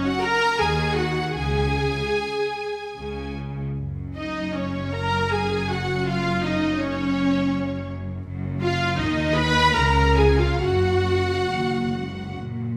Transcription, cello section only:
0.61 1.23 D#3 medium
1.35 2.03 C#3 medium
2.97 3.64 C#3 soft
3.78 8.23 F#2 medium
8.26 8.97 F#2 medium
8.99 9.77 D#3 medium
9.76 10.63 C#3 medium
10.62 11.43 F#2 medium
11.51 11.93 D#2 medium
11.96 12.40 C#2 soft
12.40 12.77 A#2 medium

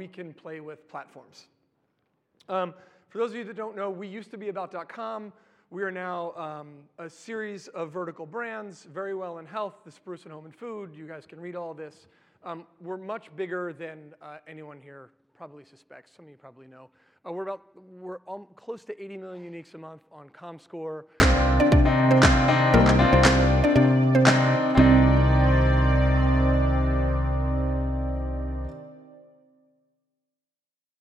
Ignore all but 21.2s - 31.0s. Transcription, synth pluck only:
21.21 21.32 C4 medium
21.21 21.32 C5 medium
21.60 21.70 D4 medium
21.60 21.69 D5 medium
21.72 21.83 D4 medium
21.72 21.82 D5 medium
22.11 22.31 C4 medium
22.11 22.30 C5 medium
22.74 22.84 A#3 medium
22.74 22.84 A#4 loud
23.13 23.22 C4 medium
23.13 23.22 C5 medium
23.25 23.36 C4 medium
23.25 23.35 C5 medium
23.64 23.73 D4 medium
23.64 23.73 D5 medium
23.76 23.86 D4 medium
23.76 23.86 D5 medium
24.15 24.34 C4 medium
24.15 24.34 C5 medium
24.78 26.26 C4 medium

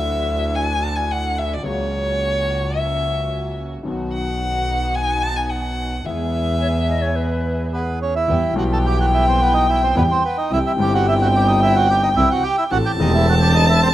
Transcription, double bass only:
0.00 1.55 D2 medium
1.65 3.75 C#2 medium
3.86 5.95 B1 medium
6.06 8.17 E2 medium
8.28 8.52 E2 medium
8.56 9.89 B1 loud
9.96 10.19 E2 medium
10.51 10.75 C2 medium
10.79 12.10 G1 loud
12.16 12.40 C2 medium
12.72 12.95 A1 medium
12.99 13.94 E1 loud

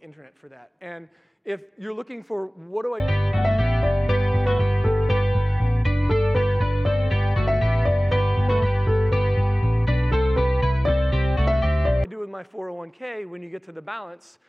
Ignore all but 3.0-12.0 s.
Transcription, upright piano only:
3.00 3.40 D5 medium
3.37 3.45 F#5 medium
3.45 3.84 E5 loud
3.83 4.07 D5 medium
4.09 4.44 B4 medium
4.46 4.85 B4 medium
4.84 5.08 A4 medium
5.09 5.56 B4 medium
6.09 6.36 A4 medium
6.35 6.87 B4 medium
6.85 7.50 D5 medium
7.48 7.87 E5 medium
7.85 8.12 D5 medium
8.11 8.47 B4 loud
8.49 8.84 B4 medium
8.87 9.13 A4 medium
9.12 9.58 B4 medium
10.11 10.38 A4 medium
10.36 10.88 B4 medium
10.85 11.45 D5 loud
11.47 11.88 E5 loud
11.85 12.05 D5 medium

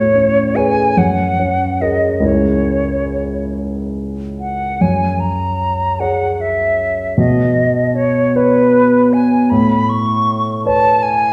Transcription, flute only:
0.00 0.57 C#5 medium
0.56 0.99 G#5 medium
0.98 1.83 F#5 medium
1.81 2.27 D#5 medium
2.25 3.55 C#5 soft
4.40 4.83 F#5 medium
4.81 5.21 G#5 medium
5.20 6.01 A#5 medium
6.00 6.42 F#5 medium
6.41 7.18 E5 medium
7.18 7.97 D#5 medium
7.95 8.38 C#5 medium
8.36 9.15 B4 medium
9.13 9.51 G#5 medium
9.50 9.91 B5 medium
9.89 10.65 C#6 medium
10.66 11.04 A5 medium
11.03 11.32 G#5 medium

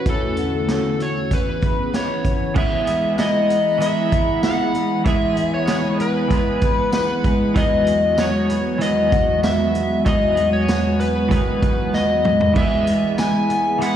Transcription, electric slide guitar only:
0.09 1.04 A4 medium
1.02 1.33 C#5 medium
1.33 2.22 B4 medium
1.95 2.57 C#5 medium
2.58 3.19 E5 medium
3.20 3.81 D#5 medium
3.82 4.44 E5 medium
4.45 5.06 F#5 medium
5.07 5.50 E5 medium
5.54 6.01 C#5 medium
6.01 6.93 B4 medium
6.94 7.58 B4 medium
7.57 8.21 D#5 medium
8.20 8.84 C#5 medium
8.82 9.44 D#5 loud
9.44 10.05 E5 medium
10.06 10.53 D#5 medium
10.53 11.01 C#5 loud
11.00 11.96 B4 loud
11.94 12.56 D#5 medium
12.57 13.15 E5 loud
13.20 13.78 G#5 loud
13.83 13.95 F#5 loud

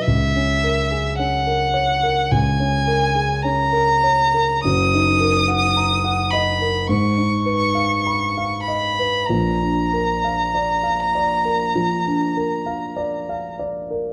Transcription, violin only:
0.02 1.17 E5 loud
1.18 2.33 F#5 loud
2.31 3.44 G#5 loud
3.42 4.63 A#5 loud
4.63 6.32 D#6 loud
6.31 6.88 B5 medium
6.87 8.62 C#6 loud
8.62 9.27 B5 medium
9.26 13.56 A#5 loud

